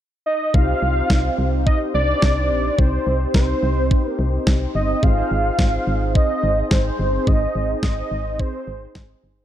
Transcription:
0.26 analog synth lead D#5
0.54 fm bass C2, analog polysynth C4 D#4 G4 C5, analog synth lead F5, kick
0.82 fm bass C2
1.10 fm bass C2, kick, snare
1.38 fm bass C2
1.66 analog synth lead D#5, kick
1.94 fm bass C2, analog synth lead D5
2.22 fm bass C2, kick, snare
2.50 fm bass A#1
2.79 fm bass C2, analog synth lead C5, kick
3.07 fm bass C2
3.34 fm bass C2, analog synth lead C5, kick, snare
3.63 fm bass C2
3.91 kick
4.10 analog synth lead A#4
4.19 fm bass C2
4.47 fm bass C2, kick, snare
4.75 fm bass G1, analog synth lead D#5
5.03 fm bass G#1, analog polysynth C4 D#4 G#4 C5, analog synth lead F5, kick
5.31 fm bass G#1
5.59 fm bass G#1, kick, snare
5.87 fm bass G#1
6.15 analog synth lead D#5, kick
6.43 fm bass G#1
6.71 fm bass G#1, analog synth lead C5, kick, snare
6.99 fm bass G1
7.27 fm bass G#1, analog synth lead D#5, kick
7.55 fm bass G#1
7.83 fm bass G#1, analog synth lead D#5, kick, snare
8.11 fm bass G#1
8.39 analog synth lead C5, kick
8.67 fm bass G#1
8.95 fm bass G#1, kick, snare
9.23 fm bass G1

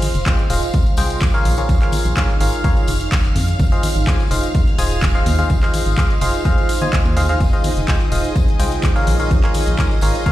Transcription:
Already playing: ambient pad D#4 C5, string machine F5 F6
0.02 open hi-hat, tambourine, high conga
0.15 fm bass F1, closed hi-hat, tambourine
0.22 ambient pad G#4, kick, closed hi-hat, tambourine
0.26 fm electric piano F4 G#4 C5 D#5 G5, clap
0.38 closed hi-hat, tambourine
0.50 fm bass D#1, fm electric piano F4 G#4 C5 D#5 F5, open hi-hat, tambourine
0.63 closed hi-hat, tambourine
0.73 kick, closed hi-hat, tambourine
0.86 closed hi-hat, tambourine
0.97 fm bass C2, fm electric piano F4 G#4 C5 D#5 G5, open hi-hat, tambourine
1.10 closed hi-hat, tambourine
1.21 kick, clap, closed hi-hat, tambourine
1.34 fm electric piano F4 G#4 A#4 C#5 F5, closed hi-hat, tambourine
1.45 fm bass A#1, open hi-hat, tambourine, high conga
1.58 fm electric piano F4 G#4 A#4 C#5 F5, closed hi-hat, tambourine
1.69 fm bass A#1, kick, closed hi-hat, tambourine
1.81 fm electric piano F4 G#4 A#4 C#5 F5, clap, closed hi-hat, tambourine
1.92 open hi-hat, tambourine, high conga
2.05 fm bass A#1, closed hi-hat, tambourine
2.16 fm electric piano F4 G#4 A#4 C#5 F5, kick, clap, closed hi-hat, tambourine
2.28 ambient pad C#5, closed hi-hat, tambourine
2.40 fm bass G#1, fm electric piano F4 G#4 A#4 C#5 F5, open hi-hat, tambourine
2.53 closed hi-hat, tambourine
2.64 fm electric piano F4 G#4 A#4 C#5 F5, kick, closed hi-hat, tambourine
2.77 closed hi-hat, tambourine
2.88 fm bass F1, open hi-hat, tambourine
3.00 closed hi-hat, tambourine
3.12 kick, clap, closed hi-hat, tambourine
3.25 closed hi-hat, tambourine
3.35 fm bass F2, open hi-hat, tambourine, high conga
3.48 closed hi-hat, tambourine
3.59 fm bass G#1, kick, closed hi-hat, tambourine
3.72 fm electric piano F4 G#4 C5 D#5 F5, closed hi-hat, tambourine
3.83 open hi-hat, tambourine, high conga
3.96 fm bass G#1, closed hi-hat, tambourine
4.07 fm electric piano F4 G#4 C5 D#5 G#5, kick, clap, closed hi-hat, tambourine
4.20 closed hi-hat, tambourine
4.29 fm bass F1, fm electric piano F4 G#4 C5 D#5 F5, ambient pad C5, open hi-hat, tambourine
4.44 closed hi-hat, tambourine
4.54 kick, closed hi-hat, tambourine
4.67 closed hi-hat, tambourine
4.78 fm bass D#1, fm electric piano F4 G#4 C5 D#5 G#5, open hi-hat, tambourine
4.91 closed hi-hat, tambourine
5.02 kick, clap, closed hi-hat, tambourine
5.15 fm electric piano F4 G#4 C5 D#5 F5, closed hi-hat, tambourine
5.26 fm bass D#2, open hi-hat, tambourine, high conga
5.39 fm electric piano F4 G#4 C5 D#5 F5, closed hi-hat, tambourine
5.50 fm bass G#1, kick, closed hi-hat, tambourine
5.63 fm electric piano F4 G#4 C5 D#5 F5, clap, closed hi-hat, tambourine
5.74 open hi-hat, tambourine, high conga
5.86 fm bass G#1, closed hi-hat, tambourine
5.97 fm electric piano F4 G#4 C5 D#5 F5, kick, clap, closed hi-hat, tambourine
6.10 closed hi-hat, tambourine
6.21 fm bass F1, fm electric piano F4 G#4 C5 D#5 F5, open hi-hat, tambourine
6.34 closed hi-hat, tambourine
6.45 fm electric piano F4 G#4 C5 D#5 F5, kick, closed hi-hat, tambourine
6.58 closed hi-hat, tambourine
6.69 open hi-hat, tambourine
6.82 fm electric piano F4 G#4 C5 D#5 G#5, closed hi-hat, tambourine, high conga
6.92 fm electric piano G#4 D#5 G#5, kick, clap, closed hi-hat, tambourine
7.05 fm bass D#2, closed hi-hat, tambourine
7.17 fm electric piano F4 G#4 C5 D#5 F5, open hi-hat, tambourine, high conga
7.29 fm electric piano F4 G#4 C5 D#5 F5, closed hi-hat, tambourine
7.40 fm bass F1, string machine D#5 D#6, kick, closed hi-hat, tambourine
7.53 fm electric piano F4 G#4 C5 D#5 F5, closed hi-hat, tambourine
7.64 open hi-hat, tambourine, high conga
7.77 fm bass F1, closed hi-hat, tambourine
7.88 fm electric piano F4 G#4 C5 D#5 G5, kick, clap, closed hi-hat, tambourine
8.01 closed hi-hat, tambourine
8.12 fm bass D#1, fm electric piano F4 G#4 C5 D#5 F5, open hi-hat, tambourine
8.24 closed hi-hat, tambourine
8.36 kick, closed hi-hat, tambourine
8.48 closed hi-hat, tambourine
8.59 fm bass C2, fm electric piano F4 G#4 C5 D#5 G5, open hi-hat, tambourine
8.72 closed hi-hat, tambourine
8.83 kick, clap, closed hi-hat, tambourine
8.96 fm electric piano F4 G#4 A#4 C#5 F5, closed hi-hat, tambourine
9.07 fm bass A#1, open hi-hat, tambourine, high conga
9.20 fm electric piano F4 G#4 A#4 C#5 F5, closed hi-hat, tambourine
9.31 fm bass A#1, kick, closed hi-hat, tambourine
9.43 fm electric piano F4 G#4 A#4 C#5 F5, clap, closed hi-hat, tambourine
9.54 ambient pad C#5, open hi-hat, tambourine, high conga
9.67 fm bass A#1, closed hi-hat, tambourine
9.78 fm electric piano F4 G#4 A#4 C#5 F5, kick, clap, closed hi-hat, tambourine
9.91 closed hi-hat, tambourine
10.01 fm bass G#1, fm electric piano F4 G#4 A#4 C#5 F5, open hi-hat, tambourine
10.15 closed hi-hat, tambourine
10.26 fm electric piano F4 G#4 A#4 C#5 F5, kick, closed hi-hat, tambourine

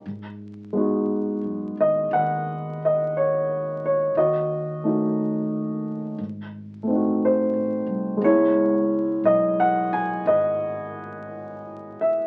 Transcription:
0.06 upright bass G#2
0.73 grand piano G#3 B3 D#4
0.78 grand piano F#4
1.43 upright bass F#2
1.77 upright bass D#2, grand piano D#5
2.11 upright bass D#2, grand piano F#5
2.15 grand piano B4
2.85 grand piano D#5
3.17 grand piano C#5
3.86 grand piano C#5
4.15 upright bass D#2, grand piano F#4 D#5
4.84 grand piano A3 C#4 D#4 F#4
6.18 upright bass G#1
6.83 grand piano A3
6.87 grand piano C4 D#4
6.95 grand piano F#4
7.25 grand piano C5
7.54 upright bass A1
7.87 upright bass C2
8.17 grand piano G#3
8.21 upright bass C#2, grand piano B3 C#4 C#5
8.25 grand piano E4
9.24 upright bass B1, grand piano D#5
9.60 grand piano F#5
9.93 grand piano G#5
10.26 upright bass G#1, grand piano B4 D#5
12.01 grand piano E5, muted upright bass stroke

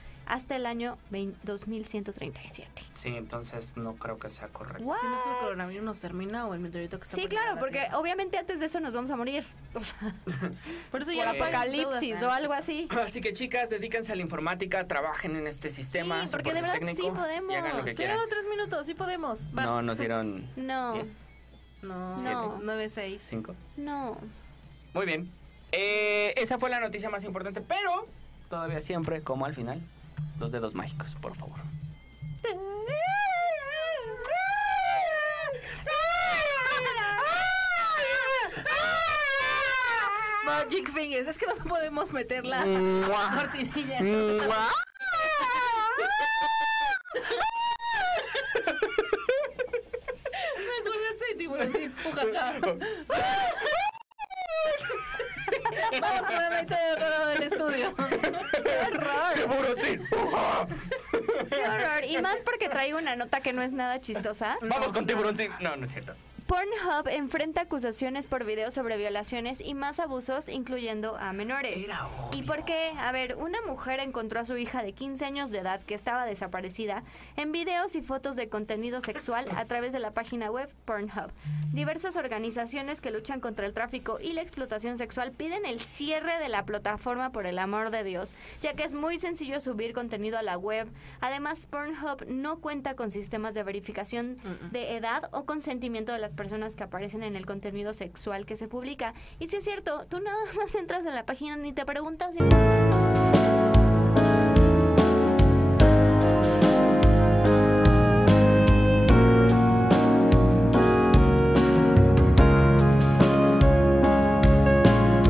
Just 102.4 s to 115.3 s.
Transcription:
Already playing: grand piano G#3 C#4 F4, analog synth pad C#4
102.51 fingered electric bass A1, grand piano A2 A3 C#4 E4, analog synth pad E3 A3, alto saxophone A4, kick, closed hi-hat
102.92 alto saxophone F#4, closed hi-hat
103.14 snare
103.33 grand piano A3 C#4 E4, snare, closed hi-hat
103.74 fingered electric bass A1, kick, closed hi-hat
104.16 grand piano A3 C#4 D#4, alto saxophone G#4, closed hi-hat
104.56 fingered electric bass E2, alto saxophone A4, kick, closed hi-hat
104.98 grand piano A3 C#4 F#4, snare, closed hi-hat
105.39 fingered electric bass F#1, kick, closed hi-hat
105.80 fingered electric bass G#1, grand piano G#2 G#3 C4 D#4, analog synth pad D#3 G#3 C4, kick, closed hi-hat
106.21 alto saxophone F4, closed hi-hat
106.42 snare
106.62 grand piano G#3 C4 D#4, alto saxophone F4, snare, closed hi-hat
107.03 fingered electric bass G#1, kick, closed hi-hat
107.44 grand piano G#3 C4 D#4, alto saxophone G#4, closed hi-hat
107.85 fingered electric bass A#1, kick, closed hi-hat
108.27 fingered electric bass G#1, grand piano G#3 C4 D#4, alto saxophone C5, snare, closed hi-hat
108.67 fingered electric bass G#1, kick, closed hi-hat
109.08 fingered electric bass A#1, grand piano A#2 G#3 C#4 F#4, analog synth pad F#3 A#3 C#4, alto saxophone A#4, kick, closed hi-hat
109.16 grand piano A#3
109.49 alto saxophone F#4, closed hi-hat
109.90 grand piano A#3 C#4 D#4, snare, closed hi-hat
110.32 fingered electric bass A#1, kick, closed hi-hat
110.73 grand piano A#3 C#4 F#4, alto saxophone G#4, closed hi-hat
111.14 fingered electric bass C#2, alto saxophone A#4, kick, closed hi-hat
111.55 grand piano A#3 C#4 F#4, snare
111.76 high tom
111.96 fingered electric bass C2, mid tom
112.17 floor tom
112.38 fingered electric bass C#2, grand piano C#3 G#3 C#4 F4, analog synth pad C#3 F4 G#4, alto saxophone A#4, kick, closed hi-hat
112.79 alto saxophone G#4, closed hi-hat
112.99 snare
113.19 grand piano G#3 C#4 F4, alto saxophone D#5, snare, closed hi-hat
113.61 fingered electric bass C#2, alto saxophone C#5, kick, closed hi-hat
114.03 grand piano G#3 C#4 G#4, alto saxophone C#5, closed hi-hat
114.43 fingered electric bass C#2, kick, closed hi-hat
114.66 alto saxophone C#5
114.84 fingered electric bass A#1, grand piano G#3 C#4 F4, snare, closed hi-hat
115.24 fingered electric bass F#1, kick, closed hi-hat

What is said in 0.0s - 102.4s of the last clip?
hasta el año 2137. Sí, entonces no creo que sea correcto. What? Si no el coronavirus nos termina o el meteorito que está Sí, por claro, porque Tierra. obviamente antes de eso nos vamos a morir. O sea, Por eso por ya pagan apocalipsis o algo así. Así que chicas, dedíquense a la informática, trabajen en este sistema. Sí, porque de verdad sí podemos. Y hagan lo que quieran. Tenemos tres minutos, sí podemos. Vas. No, nos dieron No, 10, No, Siete. nueve, seis. 5. no. Muy bien. Eh, esa fue la noticia más importante, pero todavía siempre, como al final, los dedos mágicos, por favor. Magic Fingers, es que no podemos meter la cortinilla. Me acordaste de. Ujaja. Vamos con de oro del estudio. ¡Tiburoncín! Qué horror. Y más porque traigo una nota que no es nada chistosa. Vamos con tiburoncín. No, no es cierto. Pornhub enfrenta acusaciones por videos sobre violaciones y más abusos, incluyendo a menores. ¿Y por qué? A ver, una mujer encontró a su hija de 15 años de edad que estaba desaparecida en videos y fotos de contenido sexual a través de la página web Pornhub. Diversas organizaciones que luchan contra el tráfico y la explotación sexual piden el cierre de la plataforma por el amor de Dios, ya que es muy sencillo subir contenido a la web. Además, Pornhub no cuenta con sistemas de verificación de edad o consentimiento de las personas que aparecen en el contenido sexual que se publica. Y si es cierto, tú nada más entras en la página ni te preguntas si